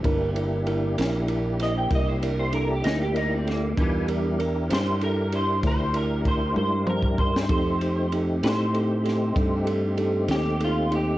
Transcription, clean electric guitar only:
\new Staff \with { instrumentName = "Clean electric guitar" } { \time 12/8 \key c \mixolydian \tempo 4. = 64 a'8 r2 ees''16 g''16 ees''16 c''16 bes'16 c''16 bes'16 g'16 ees'16 g'16 ees'16 c'16 bes8 | g4 r8 c''8 bes'8 c''8 c''8 bes'8 c''8 c''8 bes'8 c''8 | c''4 r8 c''2. g'8 f'8 g'8 | }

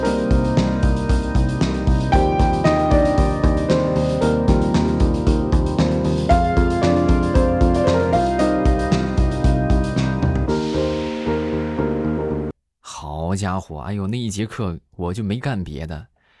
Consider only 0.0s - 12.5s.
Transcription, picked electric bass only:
\new Staff \with { instrumentName = "Picked electric bass" } { \clef bass \time 4/4 \key ees \major \tempo 4 = 115 c,8 c,8 c,8 c,8 c,8 c,8 c,8 c,8 | ees,8 ees,8 ees,8 ees,8 ees,8 ees,8 ees,8 ees,8 | ees,8 ees,8 ees,8 ees,8 ees,8 ees,8 ees,8 ees,8 | f,8 f,8 f,8 f,8 f,8 f,8 f,8 c,8~ |
c,8 c,8 c,8 c,8 c,8 c,8 c,8 c,8 | ees,8 ees,8. r16 ees,8 ees,8 d,8 ees,8 d,8 | }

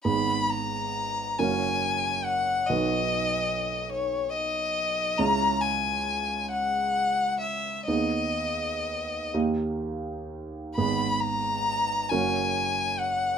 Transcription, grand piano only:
\new Staff \with { instrumentName = "Grand piano" } { \time 6/8 \key gis \minor \tempo 4. = 45 <gis,, b dis' gis'>4. <fis,, cis' fis' ais'>4. | <b,, dis' fis' b'>2. | <cis, cis' e' gis'>2. | <dis, b dis' gis'>4. <dis, ais dis' g'>4. |
<gis,, b dis' gis'>4. <fis,, cis' fis' ais'>4. | }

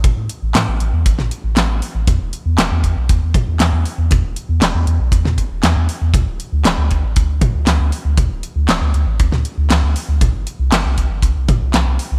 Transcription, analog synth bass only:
\new Staff \with { instrumentName = "Analog synth bass" } { \clef bass \time 4/4 \key e \phrygian \tempo 4 = 118 a,,16 a,16 r16 a,,16 a,16 a,,16 a,,16 e,16 a,,16 a,,16 r16 a,,16 a,,16 a,,16 r16 a,,16 | e,16 e,,16 r16 e,16 e,,16 e,16 e,16 b,,16 e,16 e,16 r16 e,16 e,16 e,16 r16 e,16 | e,16 e,,16 r16 e,16 e,,16 e,16 e,16 b,,16 e,16 e,16 r16 e,,16 e,16 e,16 r16 e,16 | d,16 d,,16 r16 d,16 d,,16 d,16 d,16 a,,16 d,16 d,16 r16 d,16 d,16 d,16 r16 d,16 |
d,16 d,,16 r16 d,16 d,,16 d,16 d,16 a,,16 d,16 d,16 r16 d,16 d,16 d,16 r16 d,16 | c,16 g,,16 r16 c,16 g,,16 c,16 c,16 g,,16 c,16 c,16 r16 c,16 c,16 c,16 r16 c,16 | }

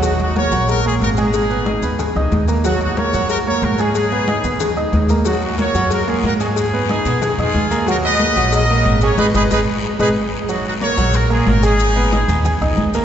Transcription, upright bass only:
\new Staff \with { instrumentName = "Upright bass" } { \clef bass \time 4/4 \key ees \minor \tempo 4 = 184 ees,4. bes,,4. aes,,4~ | aes,,4. ees,4 des,8 ees,4~ | ees,4. ges,4. aes,4~ | aes,4. ees,4. ees,4~ |
ees,4. ges,4. aes,4~ | aes,4. ces4 f,8 ees,4~ | ees,4. bes,,4. aes,,4 | aes,,8 aes,,8 aes,,8 r4 aes,,8 r4 |
r4. bes,,4. aes,,4~ | aes,,4. ees,4 des,8 ees,4 | }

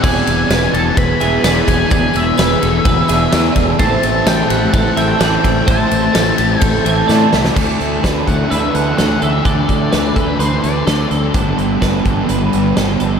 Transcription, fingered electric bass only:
\new Staff \with { instrumentName = "Fingered electric bass" } { \clef bass \time 4/4 \key d \mixolydian \tempo 4 = 127 e,,8 e,,8 e,,8 e,,8 e,,8 e,,8 e,,8 e,,8 | e,,8 e,,8 e,,8 e,,8 e,,8 e,,8 e,8 e,,8 | a,,8 a,,8 a,,8 a,,8 a,,8 a,,8 a,,8 a,,8 | a,,8 a,,8 a,,8 a,,8 a,,8 a,,8 a,8 c,8 |
d,8 d,8 d,8 d,8 d,8 d,8 d,8 d,8 | d,8 d,8 d,8 d,8 d,8 d,8 d,8 d,8 | g,,8 g,,8 g,,8 g,,8 g,,8 g,,8 g,,8 g,,8 | }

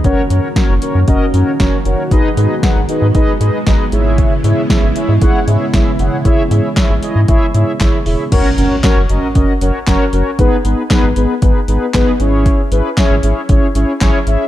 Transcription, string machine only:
\new Staff \with { instrumentName = "String machine" } { \time 4/4 \key fis \mixolydian \tempo 4 = 116 << { <dis fis'>1~ | <dis fis'>2.~ <dis fis'>8 <cis e'>8~ | <cis e'>1~ | <cis e'>1 |
r1 | r1 | r1 | } \\ { <ais cis'>1 | <gis b>1~ | <gis b>1~ | <gis b>1 |
r1 | r1 | r1 | } >> }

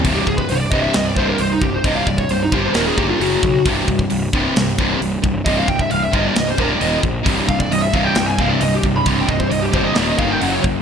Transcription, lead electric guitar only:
\new Staff \with { instrumentName = "Lead electric guitar" } { \time 4/4 \key c \minor \tempo 4 = 133 r16 g'16 aes'16 b'16 c''16 d''16 ees''16 e''16 ees''16 d''16 c''16 bes'16 c''16 ees'16 g'16 c''16 | ees''16 f''16 d''16 des''16 c''16 ees'16 g'16 c''16 bes'16 aes'16 g'16 f'16 fis'4 | r1 | ees''16 f''16 g''16 e''16 f''16 e''16 ees''16 d''16 ees''16 c''16 bes'16 d''16 ees''8 r8 |
r8 f''16 d''16 ees''16 e''16 f''16 g''16 g''16 aes''16 f''16 d''16 ees''16 g'16 r16 b''16 | c'''16 g''16 ees''16 c''16 ees''16 g'16 c''16 ees''16 d''16 ees''16 f''16 g''16 fis''16 cis''16 r8 | }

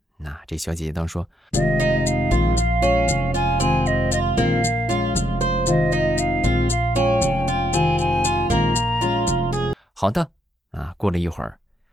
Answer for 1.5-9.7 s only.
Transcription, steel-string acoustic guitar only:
\new Staff \with { instrumentName = "Steel-string acoustic guitar" } { \time 4/4 \key f \minor \tempo 4 = 116 <c ees aes c' f'>4. <ees aes c' f'>8 r8 <aes des' f'>8 <f aes des' f'>4 | <c ees aes c' f'>4. <ees aes c' f'>8 r8 <aes des' f'>8 <f aes des' f'>4 | <c ees aes c' f'>4. <ees aes c' f'>8 r8 <aes des' f'>8 <f aes des' f'>4 | <c ees aes c' f'>4. <ees aes c' f'>8 r8 <aes des' f'>8 <f aes des' f'>4 | }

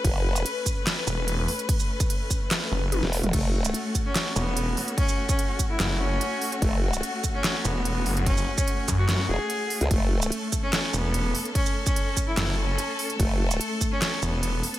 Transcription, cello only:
\new Staff \with { instrumentName = "Cello" } { \time 4/4 \key fis \minor \tempo 4 = 146 r1 | r1 | a8 r16 a8 r8 cis'8 r16 b4~ b16 r16 | cis'8 r16 cis'8 r8 e'8 r16 cis'4~ cis'16 r16 |
a8 r16 a8 r8 cis'8 r16 b4~ b16 r16 | cis'8 r16 cis'8 r8 fis'8 r16 gis'4~ gis'16 r16 | a8 r16 a8 r8 cis'8 r16 b4~ b16 r16 | cis'8 r16 cis'8 r8 e'8 r16 cis'4~ cis'16 r16 |
a8 r16 a8 r8 cis'8 r16 b4~ b16 r16 | }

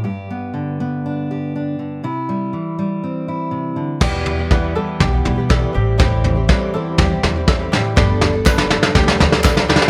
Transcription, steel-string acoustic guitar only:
\new Staff \with { instrumentName = "Steel-string acoustic guitar" } { \clef bass \time 4/4 \key e \minor \tempo 4 = 121 << { <g g'>8 b4 b8 d'8 g'8 d'4 | e'8 g4 g8 c'8 e'4.~ | e'8 g'8 b8 g8 b8 g4. | g'8 c'8 g8 c'8 g4 g'8 r8 |
r1 | } \\ { g,4 d2~ d8 d8 | c4 e2 c8 d8 | e,4 e4 b,4 e8 a,8~ | a,8 e4 e,4 e4 a,8 |
r1 | } >> }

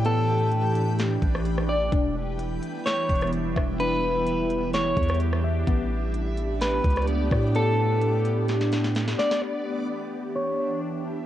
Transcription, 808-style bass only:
\new Staff \with { instrumentName = "808-style bass" } { \clef bass \time 4/4 \key e \dorian \tempo 4 = 128 a,2~ a,8 a,,4. | e,,4. r4 e,,4 e,,8~ | e,,2~ e,,8 e,4. | a,,2~ a,,8 cis,4 a,8~ |
a,2.~ a,8 r8 | r1 | }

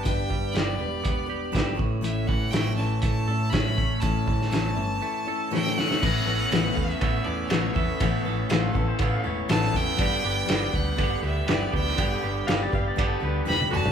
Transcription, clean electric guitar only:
\new Staff \with { instrumentName = "Clean electric guitar" } { \time 4/4 \key a \mixolydian \tempo 4 = 121 <g, b d' g'>8 g8 b8 g8 b8 g'8 d'8 a,8 | a,8 e8 a8 e8 a8 a'8 cis'8 a8 | a,8 e8 a8 e8 a8 a'8 cis'8 a8 | <a, e b cis' a'>8 <b cis' a'>8 <e b cis' a'>4 <a, e b cis' a'>8 <b cis' a'>8 <e b cis' a'>8 <b cis' a'>8 |
<a, e b cis' a'>8 <b cis' a'>8 <e b cis' a'>4 <a, e b cis' a'>8 <b cis' a'>8 <e b cis' a'>8 <b cis' a'>8 | <g, d g b d' g'>8 <g b d' g'>8 <g b d' g'>4 <g, d g b d' g'>8 <g b d' g'>8 <g b d' g'>8 <g b d' g'>8 | <g, d g b d' g'>8 <g b d' g'>8 <g b d' g'>4 <g, d g b d' g'>8 <g b d' g'>8 <g b d' g'>8 <fis a d' fis'>8 | }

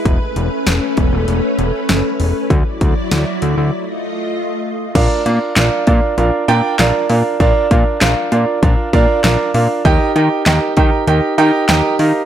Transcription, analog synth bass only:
\new Staff \with { instrumentName = "Analog synth bass" } { \clef bass \time 4/4 \key a \major \tempo 4 = 98 e,,16 r16 e,,16 r16 e,,16 r16 e,,16 e,,16 e,,16 r16 e,,16 r16 fis,,16 r16 e,,16 r16 | d,16 r16 d,16 r16 d,16 r16 d,16 d,16 r2 | \key bes \major bes,,16 r16 bes,16 r16 bes,,16 r16 bes,16 r16 bes,,16 r16 bes,16 r16 bes,,16 r16 bes,16 r16 | bes,,16 r16 bes,16 r16 bes,,16 r16 bes,16 r16 bes,,16 r16 bes,16 r16 bes,,16 r16 bes,16 r16 |
ees,16 r16 ees16 r16 ees,16 r16 ees16 r16 ees,16 r16 ees16 r16 ees,16 r16 ees16 r16 | }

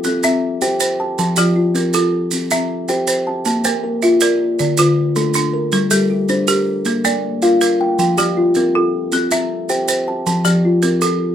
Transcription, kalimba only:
\new Staff \with { instrumentName = "Kalimba" } { \time 12/8 \key c \mixolydian \tempo 4. = 106 << { a'8 e''4 g''4 a''4 g'8 f'4 a'4~ | a'8 e''4 g''4 a''4 c''8 bes'4 d''4~ | d''8 f'4 a'4 bes'4 a'8 g'4 bes'4~ | bes'8 d''4 f''4 g''4 g'8 f'4 a'4~ |
a'8 e''4 g''4 a''4 g'8 f'4 a'4 | } \\ { c'4 r8 g'4 r8 f4 r8 c'4 r8 | c'4 r8 g'4 r8 bes4 r8 f'4 r8 | d4 r8 a4 r8 g4 r8 d'4 r8 | bes4 r8 f'4 r8 f4 r8 c'4 r8 |
c'4 r8 g'4 r8 f4 r8 c'4 r8 | } >> }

